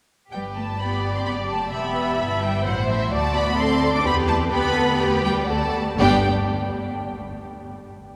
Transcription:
0.32 G1 G3 G4 B4 G5
0.55 A3 A5
0.79 B3 G4 D5 B5
1.15 C4 C6
1.25 F#1 B3 B5
1.49 A3 A5
1.72 E1 B3 G4 E5 B5
1.94 B4
2.18 G1 E4 B4
2.41 G3 E4 G5
2.64 A1 F#3 C5 F#5
2.87 E3 E5
3.11 D2 A3 F#4 D5 A5
3.35 B3 B5
3.57 C4 A4 D5 C6
3.93 D4 D6
4.03 E2 B3 G4 B4 B5
4.28 A3 A5
4.50 D2 B3 G4 B4 B5
4.76 A4
4.99 G4
5.24 G3 G5
5.49 D2 A3 F#4 A4 D5 A5
6.00 G1 G3 B3 D4 G4 D5 G5

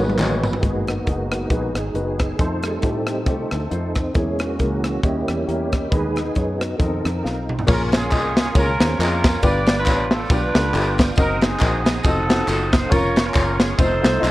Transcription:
Already playing: B2 D#3 F#3 G#3 A#3 B3
0.00 G#1 D#4 F#4 B4
0.10 high tom
0.18 A1 G#3 D#4 F#4 C#5, clap, mid tom, tambourine
0.33 B4
0.44 floor tom, tambourine
0.53 floor tom
0.59 G#1 G#2 G#3 A#3 B3 D#4 F#4 G#4, closed hi-hat
0.63 B2 D#3 F#3 G#3 F#4 B4, kick
0.87 B3 D#4 F#4, cross-stick, closed hi-hat
1.07 F#1 G#3 D#4 F#4 G#4, kick, closed hi-hat
1.32 cross-stick, closed hi-hat
1.50 A#1 G#3 A#3 B3 D#4 F#4 G#4 B4, kick, closed hi-hat
1.75 G#1, cross-stick, closed hi-hat
1.79 G#4
1.94 F#1 G#3 B3 D#4 F#4 G#4 B4, closed hi-hat
2.19 kick, cross-stick, closed hi-hat
2.38 F2 D#3 F3 A3 C4 D#4 F4 A4 C5, kick, closed hi-hat
2.63 G3 A3 D#4, cross-stick, closed hi-hat
2.67 G#4
2.74 C4 D#4 A4
2.82 A2 A3 D#4 F4 G4, kick, closed hi-hat
3.07 G4, cross-stick, closed hi-hat
3.26 C3 G3 A3 C4 D#4 F4 G4, kick, closed hi-hat
3.31 A4
3.51 D2, cross-stick, closed hi-hat
3.70 F2 A3 D#4 F4 C5, closed hi-hat
3.95 kick, cross-stick, closed hi-hat
4.14 E2 C#3 E3 G#3 A#3 C#4 E4 G#4 C#5, kick, closed hi-hat
4.39 A#3 C#4 F#4, cross-stick, closed hi-hat
4.58 C#2 A#3 E4 G#4 A#4, kick, closed hi-hat
4.84 cross-stick, closed hi-hat
5.03 D#2 D#3 G3 A#3 C#4 E4 G4 D#5, kick, closed hi-hat
5.28 E2, cross-stick, closed hi-hat
5.45 E2 A#3 C#4 E4 G4 A#4, closed hi-hat
5.72 kick, cross-stick, closed hi-hat
5.90 D#2 D#3 G#3 B3 D#4 G#4 B4 D#5, kick, closed hi-hat
6.16 cross-stick, closed hi-hat
6.23 B3 D#4 G#4
6.35 F#2 B3 D#4 G#4 C#5, kick, closed hi-hat
6.58 F#4, cross-stick, closed hi-hat
6.77 F2 D#3 F3 C4 D#4 F4 A4 A#4 D#5, kick, closed hi-hat
7.05 F2, cross-stick, closed hi-hat
7.22 B1 C4 F4 A4 F5, snare
7.49 mid tom
7.59 floor tom
7.67 A#1 A#2 A#3 C#4 F4 G#4 A#4 C#5 F5 G#5 C#6, kick, crash, tambourine
7.92 C#4 F4 G#4, snare, ride bell, tambourine
8.11 C2 A#3 C#4 F4 G#4 D#5, kick, clap, ride bell, tambourine
8.37 G#4, snare, ride bell, tambourine
8.55 C#2 A#3 C#4 F4 G#4 A#4 C#5, kick, ride bell, tambourine
8.80 D#2 A#3 C#4 F4 G#4 C5, snare, ride bell, tambourine
8.99 F2 A#3 C#4 F4 G#4 A#4 D#5, clap, ride bell, tambourine
9.24 kick, snare, ride bell, tambourine
9.42 G1 G2 B3 D4 F4 G4 B4 D5 G5 D6, kick, ride bell, tambourine
9.66 snare, ride bell, tambourine
9.78 D4 F4 B4
9.86 A1 B3 D4 F4 G4 C#5, kick, clap, ride bell, tambourine
10.11 A4, snare, ride bell, tambourine
10.30 B1 B3 D4 F4 G4 B4 D5, kick, ride bell, tambourine
10.54 C#2 B3 D4 F4 G4 A4, snare, ride bell, tambourine
10.73 G1 B3 D4 F4 G4 A4, clap, ride bell, tambourine
10.98 kick, snare, ride bell, tambourine
11.16 F#1 C4 D#4 F#4 A#4 C5 D#5 F#5 A#5 D#6, kick, ride bell, tambourine
11.41 C4 D#4 G#4, snare, ride bell, tambourine
11.59 A#1 C4 D#4 F#4 A#4 D#5, kick, clap, ride bell, tambourine
11.85 snare, ride bell, tambourine
12.03 F1 C4 D#4 F4 F#4 A4 D#5 F5 F#5 D#6, kick, ride bell, tambourine
12.29 C4 F4 F#4 A4 F#5, snare, ride bell, tambourine
12.47 F#1 C4 F4 F#4 A4 C5, clap, ride bell, tambourine
12.72 C5, kick, snare, ride bell, tambourine
12.90 F1 C#4 F4 A#4 C#5 C#6, kick, ride bell, tambourine
13.16 snare, ride bell, tambourine
13.25 C#4 F4 A#4
13.34 F#1 C#4 F4 C#5, kick, clap, ride bell, tambourine
13.58 G#4, snare, ride bell, tambourine
13.78 F1 A3 C4 D#4 F4 A4 C5 D#5 C6, kick, ride bell, tambourine
14.01 C2 A3 C4 D#4 F4 C5, snare, ride bell, tambourine
14.20 B1 A3 C4 D#4 F4 D#5
14.24 clap, ride bell, tambourine

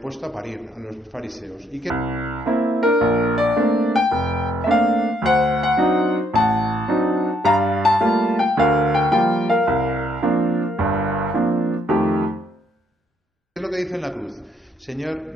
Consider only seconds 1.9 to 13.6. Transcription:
1.90 C2
2.46 A#3 C4 E4
2.83 D4 A#4
3.01 A#1
3.38 D5
3.57 A3 A#3 C4 D4
3.96 G5
4.11 F1
4.64 A3 A#3 C4 D4 E5
4.71 F5
5.22 D2 C5 F#5
5.63 F#5
5.77 F#3 C4 D4 D#4
6.34 A1 F#5 A5
6.88 F#3 C4 D4 D#4
7.44 G2 G3 F5 A#5
7.85 A5
8.01 G3 A3 A#3 F4
8.39 G5
8.57 D2 D3 A#4 F5
8.95 G5
9.12 F3 G3 A#3 F4 G5
9.50 A#4 F5
9.67 C2
10.22 F3 A#3 C4 D4
10.79 G1 G2
11.34 F3 A#3 C4 D4
11.89 F2 D#3 A3 G4

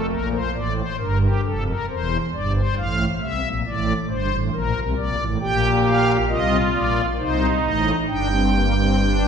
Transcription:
0.09 A#1 A#2 A#4
0.32 C5
0.53 A1 A2 D5
0.76 C5
0.99 G1 G2 A#4
1.22 G4
1.44 F1 F2 A4
1.67 A#4
1.90 E1 E2 C5
2.33 G1 G2 D5
2.55 C5
2.77 A1 A2 F5
3.21 C2 C3 E5
3.44 A#1 A#2
3.66 A1 A2 D5
4.09 G1 G2 C5
4.31 A1 A2
4.53 A#1 A#2 A#4
4.75 C2 C3
4.96 A#1 A#2 D5
5.18 A1 A2
5.41 A#1 A#2 G4 G5
5.84 F5
6.29 C2 C3 F4 D#5
6.73 A#1 A#2 D5
7.18 C2 C3 D#4 C5
7.63 A1 A2 D#5
8.08 G1 G2 D4 G5
8.30 C4
8.53 A#3
8.76 C4
8.99 D4

